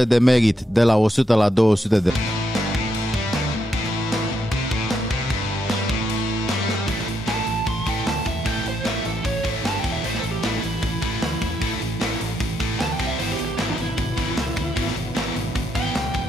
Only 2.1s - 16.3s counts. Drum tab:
CC |x---x---x---x---|x---x---x---x---|x---x---x---x---|----------------|
HH |----------------|----------------|----------------|o-o-o-o-o-o-o-o-|
SD |-o--o-------o---|-o--o-------o---|----o-------o-o-|-o--o-------o---|
BD |o-----o---o-----|o-------o-o---o-|o-----o---------|o-------o-o---o-|

CC |----------------|----------------|----------------|----------------|
HH |o-o-o-o-o-o-o-o-|o-o-o-o-o-o-o-o-|o-o-o-o-o-o-o-o-|o-o-o-o-o-o-o-o-|
SD |----o-------o---|-o--o-------o---|----o-------o---|----o-------o---|
BD |o-------o-o---o-|--------o-o---o-|o-------o-o---o-|--------o-o---o-|

CC |----------------|
HH |o-o-o-o-o-o-o-o-|
SD |-o--o-------o---|
BD |o-------o-o---o-|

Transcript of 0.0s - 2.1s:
de merit de la 100 la 200 de